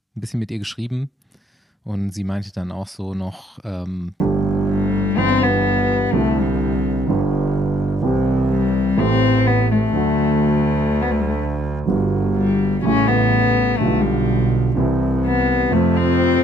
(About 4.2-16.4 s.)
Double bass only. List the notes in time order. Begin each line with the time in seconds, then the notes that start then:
4.20 G1
5.18 G1
6.13 C2
7.10 G1
8.04 C2
9.00 A1
9.94 D2
11.89 G1
12.86 A1
13.81 B1
14.77 C2
15.72 F2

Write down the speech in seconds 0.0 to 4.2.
ein bisschen mit ihr geschrieben und sie meinte dann auch so noch, ähm,